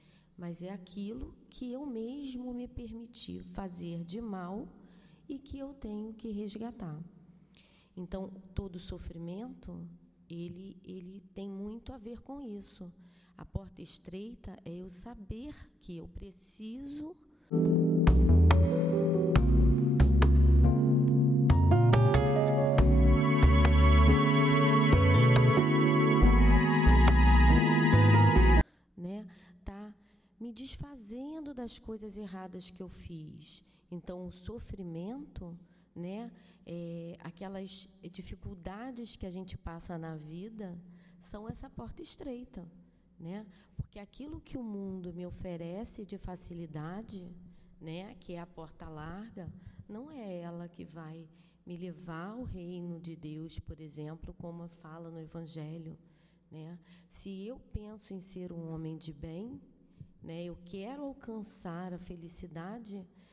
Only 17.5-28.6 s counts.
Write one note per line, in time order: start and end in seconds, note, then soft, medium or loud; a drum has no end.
17.50 19.37 E3 medium
17.50 19.38 G3 medium
17.50 19.37 B3 medium
17.50 19.37 D4 medium
17.50 19.14 F#4 loud
17.50 18.93 G4 medium
17.50 18.54 A4 loud
17.65 cajon slap soft
18.07 18.25 B1 loud
18.07 cajon bass medium
18.29 18.63 E2 loud
18.50 18.70 C#5 medium
18.50 cajon slap loud
18.72 18.92 B4 medium
18.93 19.13 G4 medium
19.14 19.55 F#4 medium
19.35 19.71 A#1 loud
19.35 20.54 C#3 medium
19.35 20.54 G#3 medium
19.35 20.55 A#3 medium
19.35 20.55 C4 medium
19.35 20.55 F4 loud
19.35 cajon bass loud
19.78 cajon slap soft
20.00 20.70 C#2 medium
20.00 cajon bass medium
20.22 cajon slap loud
20.63 22.02 C#3 medium
20.63 22.03 G#3 medium
20.63 22.03 A#3 medium
20.63 22.03 C4 medium
20.63 22.03 F4 medium
20.63 cajon slap soft
21.08 cajon slap soft
21.50 21.73 F2 medium
21.50 21.90 A#5 medium
21.50 cajon bass medium
21.71 22.06 A#2 loud
21.71 21.92 F4 medium
21.93 22.14 G4 medium
21.93 22.13 C#5 medium
21.93 22.13 G#5 medium
21.93 cajon slap loud
22.14 22.75 G#4 medium
22.14 22.34 F5 medium
22.14 cajon bass loud
22.36 22.56 D#5 medium
22.57 22.98 C#5 medium
22.78 23.13 B1 loud
22.78 22.85 C#3 medium
22.78 26.18 A3 medium
22.78 23.97 A3 medium
22.78 23.97 B3 medium
22.78 23.98 C#4 medium
22.78 23.98 F#4 loud
22.78 26.18 C#5 medium
22.78 26.18 B5 medium
22.78 26.18 C#6 medium
22.78 cajon bass loud
22.84 24.00 D3 medium
23.21 cajon slap soft
23.43 24.13 D2 medium
23.43 cajon bass medium
23.65 cajon slap loud
24.06 25.45 D3 medium
24.06 25.46 A3 medium
24.06 25.46 B3 medium
24.06 25.46 C#4 medium
24.06 25.46 G#4 loud
24.06 cajon slap soft
24.51 cajon slap soft
24.93 25.16 F#2 medium
24.93 25.14 B4 medium
24.93 cajon bass medium
25.14 25.49 B2 loud
25.14 25.35 A4 medium
25.35 25.56 G#4 medium
25.35 cajon slap loud
25.56 26.16 D3 medium
25.56 26.16 A3 medium
25.56 26.17 B3 medium
25.56 26.17 C#4 medium
25.56 26.17 E4 loud
25.56 26.18 F#4 medium
26.21 26.56 G#1 loud
26.21 27.40 D#3 medium
26.21 27.40 G#3 medium
26.21 27.40 A#3 medium
26.21 27.41 B3 medium
26.21 27.41 F#4 medium
26.21 28.61 G#4 medium
26.21 28.61 G#5 medium
26.21 28.61 A#5 medium
26.21 28.61 B5 medium
26.21 cajon slap soft
26.64 cajon slap soft
26.86 27.56 B1 loud
27.08 cajon slap loud
27.49 28.61 D#3 medium
27.49 28.61 G#3 medium
27.49 28.61 A#3 medium
27.49 28.61 B3 medium
27.49 27.57 E4 medium
27.49 cajon slap soft
27.58 28.61 F4 loud
27.92 28.28 G#2 loud
27.92 28.13 B4 medium
27.92 cajon slap soft
28.14 28.34 A#4 medium
28.36 28.61 A#1 medium
28.36 28.56 F#4 medium
28.36 cajon slap soft
28.57 28.61 D#4 medium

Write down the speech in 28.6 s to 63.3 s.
né, tá me desfazendo das coisas erradas que eu fiz. Então, o sofrimento, né, é, aquelas dificuldades que a gente passa na vida, são essa porta estreita, né? Porque aquilo que o mundo me oferece de facilidade, né, que é a porta larga, não é ela que vai me levar ao reino de Deus, por exemplo, como fala no Evangelho. Né? Se eu penso em ser um homem de bem, né? Eu quero alcançar a felicidade,